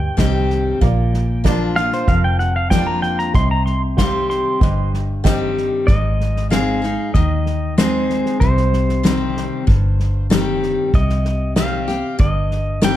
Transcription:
Already playing: G2 G5
0.17 C2 D#3 G3 C4 G4 C5 D#5, kick, snare, hi-hat pedal
0.50 snare
0.81 A#1 A#2 F4 A#4 D5, kick, snare
1.14 snare
1.44 F3 A#3 D4 F4 A#4 D5, kick, snare, hi-hat pedal
1.76 D4 F4 F5, snare
1.92 C5, snare
2.07 F1 F2 F4 A#4 F5, kick, snare
2.24 G5
2.39 F#5, snare
2.56 F5
2.70 F3 A#3 D4 F4 A#4 D5 G5, kick, snare, hi-hat pedal
2.75 F4
2.87 A#5
3.02 G5, snare
3.19 A#5, snare
3.34 C2 C3 G4 C5 D#5 C6, kick, snare
3.51 A#5
3.66 C6, snare
3.97 D#3 G3 C4 G4 C5 F5 C6, kick, snare, hi-hat pedal
4.01 G4
4.30 C6, snare
4.60 G1 G2 G4 C5 D#5, kick, snare
4.94 snare
5.24 D#3 G3 C4 G4 C5 D#5, kick, snare, hi-hat pedal
5.57 snare
5.87 G#1 G#2 D#5, kick, snare
6.20 snare
6.36 snare
6.50 G#3 C4 D#4 G#4 F5, snare, hi-hat pedal
6.82 D#4 G#4, snare
7.14 D#2 D#3 D#5, kick, snare
7.46 snare
7.78 G#3 C4 D#4 G#4 C5, snare, hi-hat pedal
8.10 snare
8.26 snare
8.40 C2 C3 C5, kick, snare
8.57 snare
8.73 snare
8.89 snare
9.03 D#3 G3 C4 G4, snare, hi-hat pedal
9.37 snare
9.67 G1 G2, kick, snare
10.00 snare
10.30 D#3 G3 C4 G4, snare, hi-hat pedal
10.63 snare
10.94 C2 C3 D#5, kick, snare
11.10 snare
11.25 snare
11.56 D#3 G3 C4 G4 F5, snare, hi-hat pedal
11.88 C4 G4, snare
12.19 G1 G2 D#5, kick, snare
12.51 snare
12.82 D#3 G3 C4 G4 G5, snare, hi-hat pedal

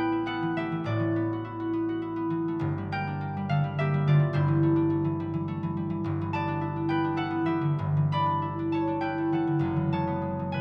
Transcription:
Already playing: A1 A2 E3 A3 B3 E4 A4 B4 C5 E5 A5
0.00 G5
0.12 E4
0.26 B3 A4 F#5
0.43 E3
0.57 A3 G4 E5
0.72 E3
0.84 A1 A2 F#4 D5
1.00 E3
1.16 B3
1.33 F#4
1.45 E4
1.60 F#4
1.73 B3
1.89 F#4
2.02 E4
2.16 B3
2.30 E3
2.48 A3
2.59 G1 G2
2.78 G3
2.92 A#3 A#4 G5
3.07 D4
3.21 A#3
3.37 G3
3.49 D3 A4 F5
3.64 G3
3.79 A#3 G4 E5
3.94 G3
4.07 D3 F4 D5
4.19 G3
4.33 G1 G2 E4 C5
4.48 E3
4.63 A3
4.76 D4
4.90 A3
5.04 E3
5.20 G3
5.34 E3
5.48 A3
5.63 E3
5.77 G3
5.90 E3
6.04 G1 G2
6.21 E3
6.33 B3 D5 A5
6.48 D4
6.61 E4
6.76 D4
6.89 B3 B4 G5
7.04 D4
7.17 E4 A4 F#5
7.31 B3
7.45 E3 G4 E5
7.61 D3
7.79 G1 G2
7.97 E3
8.12 A3 D5 B5
8.26 D4
8.42 E4
8.59 D4
8.72 A3 C#5 A5
8.87 D4
9.01 E4 B4 G5
9.18 A3
9.32 E3 A4 F#5
9.47 D3
9.59 F#1 F#2
9.76 E3
9.93 G#3 C#5 A5
10.07 B3
10.22 G#3
10.39 E3
10.52 C#3 B4 G#5

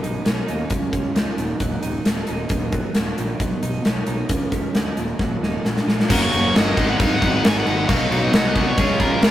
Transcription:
Already playing: B2
0.03 B1 D#4, closed hi-hat
0.25 B1 C#4, snare, closed hi-hat
0.47 D#2 D#4, closed hi-hat
0.69 C#2 C#3, kick, closed hi-hat
0.92 C#2 C#4, kick, closed hi-hat
1.15 C#2 D#4, snare, closed hi-hat
1.38 D#1 D#2, closed hi-hat
1.60 D#1 F#3, kick, closed hi-hat
1.82 D#1 D#4, closed hi-hat
2.05 D#1 A#3, snare, closed hi-hat
2.27 D#1 D#4, closed hi-hat
2.49 D#1 D#2, kick, closed hi-hat
2.72 F#3, kick, closed hi-hat
2.95 D#1 A#3, snare, closed hi-hat
3.18 A#1 D#3, closed hi-hat
3.40 B1 B2, kick, closed hi-hat
3.63 B1 D#4, closed hi-hat
3.85 B1 C#4, snare, closed hi-hat
4.07 B1 D#4, closed hi-hat
4.29 C#2 C#3, kick, closed hi-hat
4.52 C#2 C#4, kick, closed hi-hat
4.74 D2 D#4, snare, closed hi-hat
4.97 D#1 D#2, closed hi-hat
5.19 D#1 F#3, kick, snare
5.41 D#1 D#4, snare
5.65 A#1 A#2, snare
5.77 snare
5.87 A#1 F4, snare
6.00 snare
6.09 F#1 F#2 C#3 F#3 A#3 C#4 F#4 A#4, kick, crash
6.22 C#5
6.31 F#1 F#3 A#3 C#4 F#4, crash
6.54 G1 F#3 A#3 C#4 F#4 D#5, snare, crash
6.76 G#1 G#2 D#3 G#3 B3 D#4, kick, crash
6.91 F#5
7.00 G#1 D#3 G#3 B3 D#4 F5, kick, crash
7.14 F#5
7.22 G#1 G#3 B3 D#4, kick, crash
7.44 G#1 G#2 D#3 G#3 B3 D#4 G#5, snare, crash
7.56 F#5
7.66 G#1 G#3 B3 D#4, crash
7.88 B1 B2 F#3 B3 D#4 F#4 F5, kick, crash
8.11 B1 B3 D#4 F#4, crash
8.24 D#5
8.33 C2 F#3 B3 D#4 F#4, snare, crash
8.48 D#5
8.55 B2 F#3 B3 D#4 F#4, kick, crash
8.68 C#5
8.78 C#2 C#3 G#3 C#4 F4 G#4, kick, crash
8.99 C#2 C#4 F4 G#4 A#4, kick, crash
9.21 C#2 C#3 G#3 C#4 F4 G#4, snare, crash

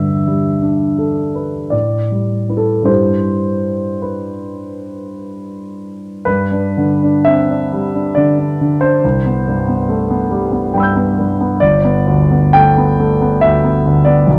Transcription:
Already playing: G2 D3 E5
0.27 G3
0.62 D4
0.98 A4
1.35 B4
1.70 A2 D5
2.12 G3
2.49 E4 B4
2.57 A4
2.83 G2 G3 D4 E4 G4 C5
4.02 B4
6.25 G2 B4
6.52 D4
6.77 D3
7.03 D4
7.25 C4 E5
7.50 D4
7.73 G3
7.94 D4
8.15 D3 D5
8.39 D4
8.61 D3
8.81 D4 C5
9.04 C2
9.26 B3
9.48 G2
9.68 B3
9.89 A3
10.11 B3
10.31 G3
10.52 B3
10.74 G2 G5 B5
10.80 E6 G6
10.96 B3
11.18 G2
11.41 B3
11.60 G1 D5
11.85 B3
12.07 D2
12.31 B3
12.53 A3 G5
12.77 B3
13.00 A3
13.22 B3
13.41 D2 E5
13.64 B3
13.86 D2
14.05 B3 D5
14.27 B1

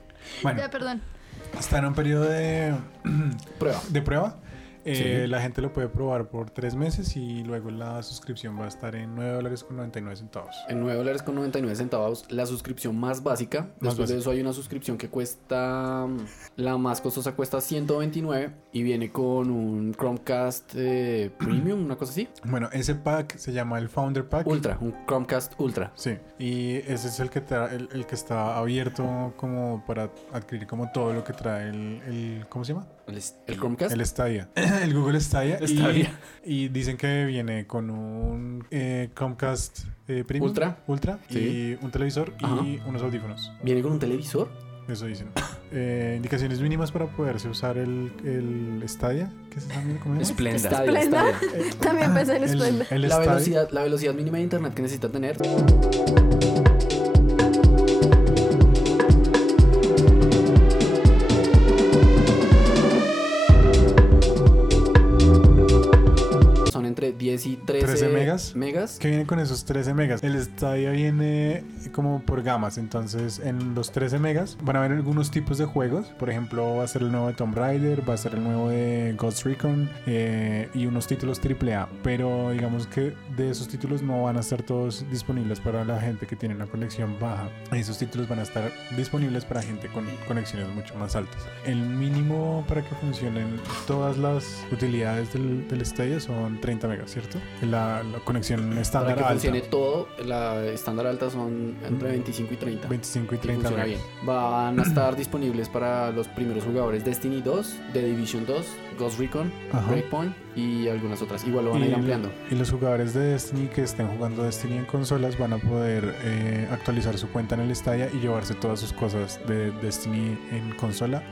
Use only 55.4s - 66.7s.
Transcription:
Already playing: D3 D4 E4 F#4 A4 C5 E5 F#5
55.44 D5, open hi-hat, shaker
55.58 mid tom, shaker
55.68 D4 E4 F#4 G4 B4 F#5, kick, mid tom, riser, shaker
55.82 G4, shaker
55.93 open hi-hat, shaker
56.07 D5, high conga, shaker
56.17 D4, kick, cross-stick, mid tom, shaker
56.31 B4, high conga, low conga, shaker
56.41 D4 F#4 G4 B4, open hi-hat, high conga, low conga, shaker
56.55 mid tom, shaker
56.66 E4, kick, cross-stick, mid tom, shaker
56.80 E4, shaker
56.90 A4, open hi-hat, high conga, shaker
57.05 shaker
57.15 D4, kick, mid tom, shaker
57.29 shaker
57.39 D4, cross-stick, open hi-hat, low conga, shaker
57.53 shaker
57.64 D4 E4 F#4 G4 B4, kick, mid tom, shaker
57.78 G4, shaker
57.88 open hi-hat, shaker
58.02 D5, high conga, shaker
58.12 D4, kick, cross-stick, mid tom, shaker
58.26 B4, high conga, low conga, shaker
58.36 D4 F#4 G4 B4, open hi-hat, low conga, shaker
58.51 mid tom, shaker
58.61 E4, kick, mid tom, high conga, shaker
58.75 E4, open hi-hat, shaker
58.85 A4, open hi-hat, high conga, shaker
59.00 cross-stick, shaker
59.09 D4, kick, mid tom, high conga, shaker
59.24 shaker
59.34 D4, cross-stick, open hi-hat, shaker
59.49 shaker
59.58 D4 E4 F#4 G4 B4 E5, kick, mid tom, shaker
59.72 G4, shaker
59.83 open hi-hat, mid tom, shaker
59.97 D5, high conga, shaker
60.07 D4, kick, mid tom, shaker
60.21 B4, high conga, low conga, shaker
60.31 D4 F#4 G4 B4, open hi-hat, mid tom, high conga, low conga, shaker
60.46 mid tom, shaker
60.56 E4, kick, mid tom, shaker
60.70 E4, shaker
60.80 A4, open hi-hat, mid tom, high conga, shaker
60.95 shaker
61.05 D4, kick, mid tom, shaker
61.19 shaker
61.29 D4, open hi-hat, mid tom, low conga, shaker
61.44 shaker
61.54 D4 E4 F#4 G4 B4, kick, mid tom, shaker
61.68 G4, mid tom, shaker
61.78 open hi-hat, mid tom, shaker
61.92 D5, mid tom, high conga, shaker
62.02 D4, kick, mid tom, shaker
62.16 B4, mid tom, high conga, low conga, shaker
62.27 D4 F#4 G4 B4, open hi-hat, mid tom, low conga, shaker
62.41 mid tom, shaker
62.51 E4, kick, mid tom, high conga, shaker
62.58 mid tom
62.65 E4, open hi-hat, mid tom, shaker
62.71 mid tom
62.76 E4, open hi-hat, mid tom, high conga, shaker
62.83 mid tom
62.90 mid tom, shaker
62.95 mid tom
63.49 E2 D4 E4 F#4 G4 B4 E5 D6, kick, mid tom, impact, shaker
63.63 G4
63.73 B1, open hi-hat, shaker
63.87 D5, shaker
63.98 D4, kick, cross-stick, shaker
64.12 D2 B4, kick
64.22 D4 F#4 G4 B4, open hi-hat, shaker
64.36 mid tom, shaker
64.46 E4, kick, shaker
64.60 E4
64.71 E1 A4, open hi-hat, shaker
64.85 shaker
64.95 D4, kick, cross-stick, shaker
65.09 B1
65.20 E2 D4, open hi-hat, shaker
65.34 shaker
65.44 E2 D4 E4 F#4 G4 B4, kick, mid tom, shaker
65.58 G4
65.69 B1, open hi-hat, shaker
65.82 D5, shaker
65.93 D4, kick, cross-stick, shaker
66.07 D2 B4, kick
66.17 D4 F#4 G4 B4, open hi-hat, shaker
66.31 mid tom, shaker
66.42 E4, kick, mid tom, shaker
66.56 E4, open hi-hat
66.66 E1 A4, open hi-hat, shaker

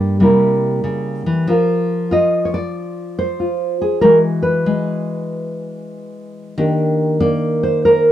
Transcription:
Already playing: G2 G3 A#3 F4 A#4
0.20 C3 G3 A#3 E4 A#4
0.84 C#3
1.26 E3
1.47 F3 F4 A#4 F5
2.11 F4 D#5
2.45 C#5
2.54 D5
3.19 C5
3.40 F4
3.82 G#4
4.01 E3 G#3 F#4 A#4
4.43 B4
4.66 G#3
6.58 D#3 A#3 D4 G4
7.20 A#3 D5
7.63 C5
7.85 A#4

